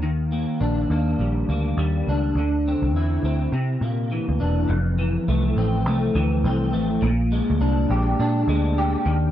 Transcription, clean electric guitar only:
X:1
M:4/4
L:1/8
Q:"Swing 16ths" 1/4=103
K:F
V:1 name="Clean electric guitar"
_E, B, D B, G, B, G, D | D, C E C C, B, E, D | F,, E, A, C A, E, C A, | B,, _A, D G D A, G _E, |]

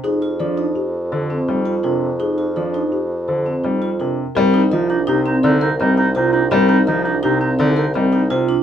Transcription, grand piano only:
X:1
M:6/4
L:1/8
Q:1/4=167
K:Fdor
V:1 name="Grand piano" clef=bass
z2 F, z3 D, z G, z C, z | z2 F, z3 D, z G, z C, z | [K:Cm] G, z F, z C, z D, z G, z C, z | G, z F, z C, z D, z G, z C, z |]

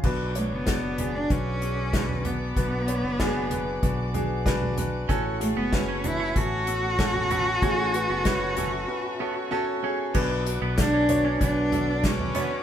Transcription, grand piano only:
X:1
M:4/4
L:1/8
Q:1/4=95
K:Bdor
V:1 name="Grand piano"
[DFB] [DFc] [DFd] [DFG] [DFB] [DFG] [DFB] [DFB] | [DFB] [DFc] [DFG] [DFB] [DFB] [DFG] [DFB] [DFB] | [CFA] [CFG] [CFB] [CFB] [CFA] [CFA] [CFA] [CFA] | [CFG] [CFB] [CFB] [CFA] [CFB] [CFA] [CFA] [CFG] |
[DFB] [DFB] [DFd] [DFc] [DFB] [DFA] [DFB] [DFc] |]
V:2 name="Grand piano" clef=bass
B,,3 z4 z | B,,3 z4 z | A,,3 z4 z | A,,3 z4 z |
B,,3 z4 z |]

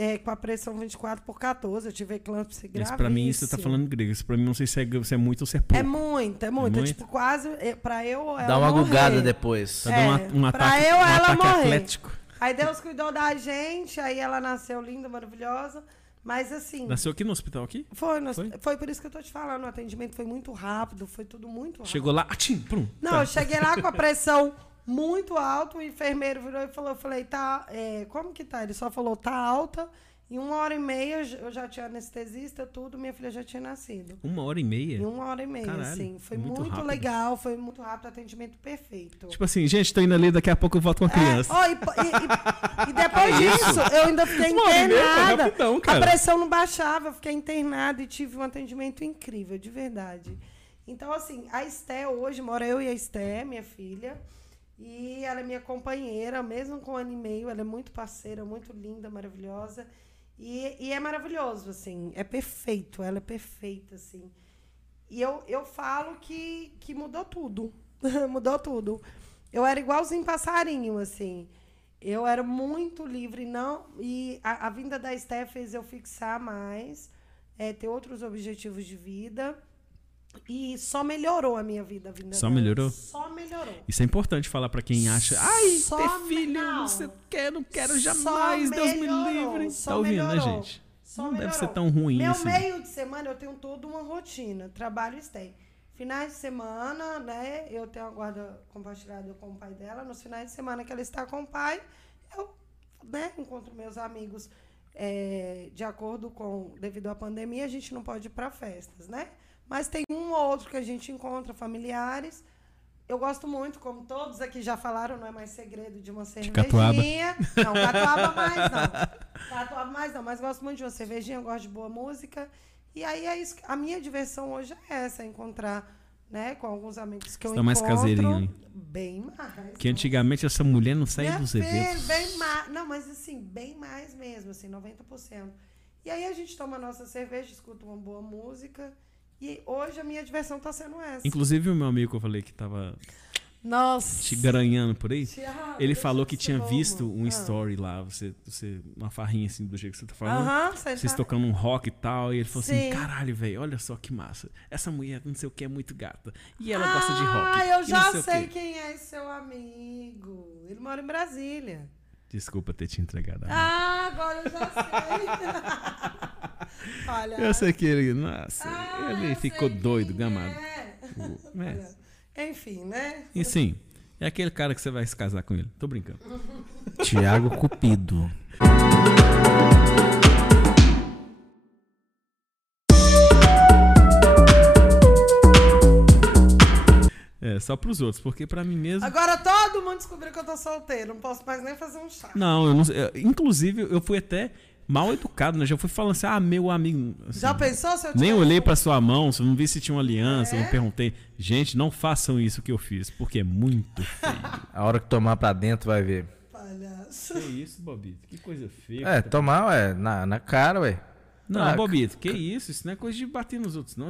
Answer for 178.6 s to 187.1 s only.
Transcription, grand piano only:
X:1
M:4/4
L:1/8
Q:"Swing 16ths" 1/4=113
K:D
V:1 name="Grand piano"
[B,,A,B,DF] z [B,,A,B,DF] [B,,A,B,DA]3 z2 | z8 | z8 | z8 |]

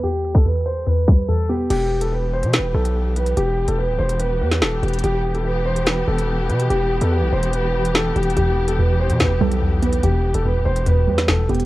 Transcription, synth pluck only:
X:1
M:4/4
L:1/8
Q:1/4=144
K:Em
V:1 name="Synth pluck" clef=bass
[E,,G,B,]2 E,,2 E,, G, E,, B, | z8 | z8 | z8 |
z8 | E,,2 E,,2 E,, G, E,, B, | E,,2 E,,2 E,, G, E,, B, |]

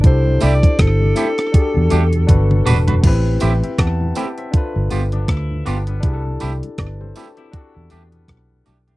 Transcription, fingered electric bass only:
X:1
M:4/4
L:1/16
Q:"Swing 16ths" 1/4=80
K:Ador
V:1 name="Fingered electric bass" clef=bass
C,,2 C,, z G,,,2 z3 E,, E,,2 G,,,2 E,,,2 | A,,,2 A,,, z E,,2 z3 G,,, G,,,2 D,,2 G,,,2 | C,,2 C,, z G,,,2 z3 E,, E,,2 B,,,2 B,,,2 |]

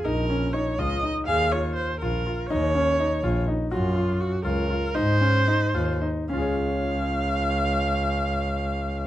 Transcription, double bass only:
X:1
M:5/8
L:1/8
Q:1/4=121
K:Db
V:1 name="Double bass" clef=bass
B,,,3 D,, z | E,,3 B,,, z | E,,3 B,,, z | G,,3 D,, z |
A,,3 E,, z | D,,4- D,,- | D,,4- D,, |]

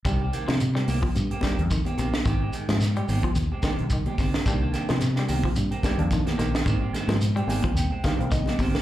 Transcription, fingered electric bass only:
X:1
M:4/4
L:1/16
Q:"Swing 16ths" 1/4=109
K:Cm
V:1 name="Fingered electric bass" clef=bass
C,,2 z C,3 C,, z G,, z2 F,,2 z B,,, z | A,,,2 z A,,3 A,,, z E,, z2 C,,2 z G,,, z | C,,2 z C,3 C,, z G,, z2 F,,2 z B,,, z | A,,,2 z A,,3 A,,, z E,, z2 C,,2 z G,,, z |]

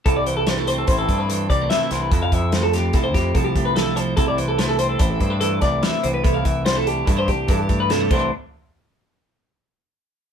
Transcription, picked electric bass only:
X:1
M:5/4
L:1/8
Q:1/4=145
K:C
V:1 name="Picked electric bass" clef=bass
C,,4 A,,, G,,2 C,, z C,, | F,, F,,3 C,, F,, C,, C,,3 | C,,4 A,,, G,,2 C,, z C,, | C,, C,,3 G,, C,, G,, G,,2 C,, |
z8 z2 |]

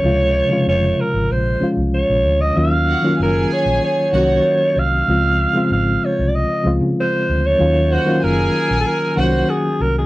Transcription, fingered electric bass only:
X:1
M:4/4
L:1/16
Q:1/4=95
K:Db
V:1 name="Fingered electric bass" clef=bass
D,,3 z F,,,2 z A,,, B,,,2 z C,,2 B,,, =D,,2 | E,,3 z G,,,2 z B,,, z2 C,,2 z2 C,,2 | D,,3 z A,,,2 z C,,2 z D,, D, z2 =D,,2 | E,,3 z G,,,2 z B,,, z2 C,,2 z2 C,,2 |]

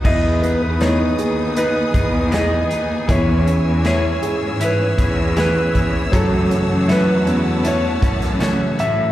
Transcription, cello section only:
X:1
M:4/4
L:1/16
Q:1/4=79
K:E
V:1 name="Cello section" clef=bass
E,,3 E,,3 D,,4 E,,4 D,,2 | E,,3 E,,3 G,,4 E,,4 E,,2 | F,,3 F,,3 E,,4 F,,4 A,,2 |]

